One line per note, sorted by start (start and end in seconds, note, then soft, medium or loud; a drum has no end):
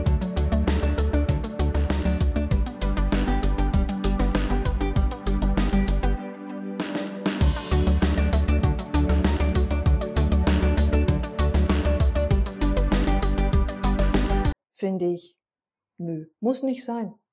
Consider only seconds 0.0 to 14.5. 0.00 2.47 F#3 medium
0.00 2.47 A3 medium
0.00 7.37 D4 medium
0.06 0.18 D2 loud
0.06 0.14 D3 medium
0.06 0.17 F#3 medium
0.06 kick loud
0.06 closed hi-hat medium
0.21 0.32 F#3 loud
0.21 closed hi-hat soft
0.36 0.48 D2 medium
0.36 0.45 D3 medium
0.36 0.47 F#4 medium
0.36 closed hi-hat medium
0.52 0.64 D2 medium
0.52 0.62 A3 loud
0.52 closed hi-hat soft
0.67 0.79 D2 loud
0.67 0.75 F#3 loud
0.67 0.78 A4 medium
0.67 snare loud
0.67 closed hi-hat medium
0.83 0.94 D2 medium
0.83 0.93 A3 medium
0.83 0.94 D4 medium
0.83 closed hi-hat soft
0.98 1.09 D2 medium
0.98 1.08 A4 medium
0.98 closed hi-hat medium
1.13 1.25 D2 medium
1.13 1.24 D4 loud
1.13 1.21 D4 medium
1.13 closed hi-hat soft
1.29 1.40 C2 loud
1.29 1.36 D3 medium
1.29 1.39 F#3 loud
1.29 kick loud
1.29 closed hi-hat medium
1.44 1.54 A3 medium
1.44 closed hi-hat soft
1.59 1.71 D2 medium
1.59 1.67 D3 medium
1.59 1.70 F#4 medium
1.59 closed hi-hat medium
1.74 1.86 D2 medium
1.74 1.81 D4 medium
1.74 snare soft
1.74 closed hi-hat soft
1.90 2.01 D2 loud
1.90 2.00 F#3 medium
1.90 1.98 F#3 loud
1.90 snare loud
1.90 closed hi-hat medium
2.05 2.17 D2 medium
2.05 2.16 F#3 loud
2.05 2.17 D4 medium
2.05 closed hi-hat soft
2.21 2.32 D2 medium
2.21 2.31 F#4 medium
2.21 kick loud
2.21 closed hi-hat medium
2.36 2.47 D2 medium
2.36 2.46 A3 loud
2.36 2.44 D4 loud
2.36 closed hi-hat soft
2.51 2.63 G1 loud
2.51 2.59 G3 medium
2.51 7.37 G3 medium
2.51 7.37 B3 medium
2.51 2.62 B4 medium
2.51 kick loud
2.51 closed hi-hat medium
2.66 2.77 B3 medium
2.66 closed hi-hat soft
2.82 2.93 G1 medium
2.82 2.89 G3 medium
2.82 2.92 B4 loud
2.82 closed hi-hat medium
2.97 3.09 G1 medium
2.97 3.07 D4 loud
2.97 closed hi-hat soft
3.12 3.24 G1 loud
3.12 3.23 G3 medium
3.12 3.20 B3 loud
3.12 snare loud
3.12 closed hi-hat medium
3.27 3.39 G1 medium
3.27 3.38 B3 medium
3.27 3.39 G4 medium
3.27 closed hi-hat soft
3.43 3.55 G1 loud
3.43 3.53 G4 medium
3.43 closed hi-hat medium
3.58 3.70 G1 medium
3.58 3.65 D4 medium
3.58 3.66 G4 medium
3.58 closed hi-hat soft
3.74 3.85 D1 loud
3.74 3.84 G3 medium
3.74 3.81 G3 medium
3.74 kick loud
3.74 closed hi-hat medium
3.89 3.99 G3 loud
3.89 closed hi-hat soft
4.04 4.16 G1 medium
4.04 4.12 G3 medium
4.04 4.15 G4 medium
4.04 closed hi-hat medium
4.19 4.31 G1 medium
4.19 4.30 B3 loud
4.19 snare soft
4.19 closed hi-hat soft
4.35 4.46 G1 loud
4.35 4.43 B3 loud
4.35 4.45 B4 medium
4.35 snare loud
4.35 closed hi-hat medium
4.50 4.62 G1 medium
4.50 4.61 B3 medium
4.50 4.62 G4 medium
4.50 closed hi-hat soft
4.65 4.77 G1 medium
4.65 4.76 B4 loud
4.65 kick medium
4.65 closed hi-hat medium
4.81 4.92 G1 medium
4.81 4.91 D4 medium
4.81 4.88 G4 loud
4.81 closed hi-hat soft
4.96 5.08 G1 loud
4.96 5.06 G3 loud
4.96 5.04 G3 medium
4.96 kick loud
4.96 closed hi-hat medium
5.11 5.22 B3 medium
5.11 closed hi-hat soft
5.26 5.38 G1 medium
5.26 5.34 G3 medium
5.26 5.37 G4 medium
5.26 closed hi-hat medium
5.42 5.53 G1 medium
5.42 5.48 D4 medium
5.42 closed hi-hat soft
5.57 5.69 G1 loud
5.57 5.68 G3 medium
5.57 5.65 B3 loud
5.57 snare loud
5.57 closed hi-hat medium
5.72 5.84 G1 medium
5.72 5.83 G3 loud
5.72 5.84 G4 loud
5.72 closed hi-hat soft
5.88 5.99 G1 medium
5.88 5.98 G4 medium
5.88 closed hi-hat medium
6.03 6.15 G1 medium
6.03 6.14 B3 loud
6.03 6.11 G4 medium
6.03 closed hi-hat soft
6.80 snare medium
6.95 snare medium
7.26 snare medium
7.41 7.52 D2 loud
7.41 7.49 D3 medium
7.41 7.56 F#3 medium
7.41 12.27 F#3 medium
7.41 12.27 A3 medium
7.41 14.53 D4 medium
7.41 kick loud
7.41 closed hi-hat medium
7.41 crash loud
7.56 7.63 D4 loud
7.56 closed hi-hat soft
7.71 7.83 D2 loud
7.71 7.79 D3 medium
7.71 7.86 F#4 loud
7.71 open hi-hat medium
7.87 7.98 D2 medium
7.87 7.97 F#3 medium
7.87 closed hi-hat soft
8.02 8.14 D2 loud
8.02 8.10 F#3 loud
8.02 8.12 F#4 medium
8.02 snare loud
8.02 closed hi-hat medium
8.18 8.29 D2 medium
8.18 8.29 D4 medium
8.18 8.24 D5 medium
8.18 closed hi-hat soft
8.33 8.44 D2 medium
8.33 8.47 A3 loud
8.33 open hi-hat medium
8.48 8.59 D2 medium
8.48 8.56 D4 loud
8.48 8.59 D5 medium
8.48 closed hi-hat soft
8.63 8.75 C2 loud
8.63 8.71 D3 medium
8.63 8.78 F#4 medium
8.63 kick loud
8.63 closed hi-hat medium
8.79 8.93 F#3 medium
8.79 closed hi-hat soft
8.94 9.05 D2 medium
8.94 9.02 D3 medium
8.94 9.09 D4 loud
8.94 open hi-hat medium
9.09 9.21 D2 medium
9.09 9.24 A4 medium
9.09 snare soft
9.09 closed hi-hat soft
9.24 9.36 D2 loud
9.24 9.39 F#3 medium
9.24 9.33 F#3 loud
9.24 snare loud
9.24 closed hi-hat medium
9.40 9.51 D2 medium
9.40 9.46 D4 loud
9.40 9.52 D4 loud
9.40 closed hi-hat soft
9.55 9.67 D2 loud
9.55 9.70 F#4 loud
9.55 kick medium
9.55 open hi-hat medium
9.70 9.82 D2 medium
9.70 9.81 F#3 medium
9.70 9.78 D4 loud
9.70 closed hi-hat soft
9.86 9.97 D2 loud
9.86 9.94 D3 medium
9.86 9.96 F#4 medium
9.86 kick loud
9.86 closed hi-hat medium
10.01 10.07 D5 medium
10.01 closed hi-hat soft
10.16 10.28 D2 loud
10.16 10.24 D3 medium
10.16 10.31 A3 loud
10.16 open hi-hat medium
10.32 10.43 D2 medium
10.32 10.42 D5 medium
10.32 closed hi-hat soft
10.47 10.58 D2 loud
10.47 10.55 F#3 loud
10.47 10.62 F#4 medium
10.47 snare loud
10.47 closed hi-hat medium
10.62 10.74 D2 medium
10.62 10.77 F#3 medium
10.62 10.74 D4 loud
10.62 closed hi-hat soft
10.77 10.89 D2 loud
10.77 10.92 D4 loud
10.77 open hi-hat medium
10.93 11.04 D2 medium
10.93 11.01 D4 loud
10.93 11.07 A4 medium
10.93 closed hi-hat soft
11.08 11.20 C2 loud
11.08 11.16 D3 medium
11.08 11.23 F#3 medium
11.08 kick loud
11.08 closed hi-hat medium
11.23 11.30 D4 loud
11.23 closed hi-hat soft
11.39 11.50 D2 loud
11.39 11.47 D3 medium
11.39 11.53 F#4 loud
11.39 open hi-hat medium
11.54 11.66 D2 medium
11.54 11.65 F#3 medium
11.54 snare soft
11.54 closed hi-hat soft
11.69 11.81 D2 loud
11.69 11.77 F#3 loud
11.69 11.80 F#4 medium
11.69 snare loud
11.69 closed hi-hat medium
11.85 11.96 D2 medium
11.85 11.96 D4 loud
11.85 11.91 D5 medium
11.85 closed hi-hat soft
12.00 12.12 D2 medium
12.00 12.15 A3 medium
12.00 kick loud
12.00 open hi-hat medium
12.15 12.27 D2 medium
12.15 12.23 D4 loud
12.15 12.26 D5 medium
12.15 closed hi-hat soft
12.31 12.42 G1 loud
12.31 14.53 G3 medium
12.31 12.38 G3 medium
12.31 14.53 B3 medium
12.31 12.45 G4 medium
12.31 kick loud
12.31 closed hi-hat medium
12.46 12.61 G3 medium
12.46 closed hi-hat soft
12.61 12.73 G1 medium
12.61 12.69 G3 medium
12.61 12.76 D4 loud
12.61 open hi-hat medium
12.77 12.88 G1 medium
12.77 12.91 B4 medium
12.77 closed hi-hat soft
12.92 13.03 G1 loud
12.92 13.06 G3 medium
12.92 13.00 B3 loud
12.92 snare loud
12.92 closed hi-hat medium
13.07 13.19 G1 medium
13.07 13.13 D4 loud
13.07 13.19 G4 loud
13.07 closed hi-hat soft
13.22 13.34 G1 loud
13.22 13.37 G4 loud
13.22 open hi-hat medium
13.38 13.49 G1 medium
13.38 13.48 G3 medium
13.38 13.46 G4 loud
13.38 closed hi-hat soft
13.53 13.65 D1 loud
13.53 13.61 G3 medium
13.53 13.64 G4 medium
13.53 kick loud
13.53 closed hi-hat medium
13.68 13.75 D5 medium
13.68 closed hi-hat soft
13.83 13.95 G1 loud
13.83 13.92 G3 medium
13.83 13.98 B3 loud
13.83 open hi-hat medium
13.99 14.10 G1 medium
13.99 14.09 D5 medium
13.99 snare soft
13.99 closed hi-hat soft
14.14 14.26 G1 loud
14.14 14.22 B3 loud
14.14 14.29 G4 medium
14.14 snare loud
14.14 closed hi-hat medium
14.29 14.41 G1 medium
14.29 14.44 G3 medium
14.29 14.41 G4 loud
14.29 closed hi-hat soft
14.45 14.53 G1 medium
14.45 14.53 D4 loud
14.45 kick medium
14.45 open hi-hat medium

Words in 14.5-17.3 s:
finde ich, nö, muss nicht sein.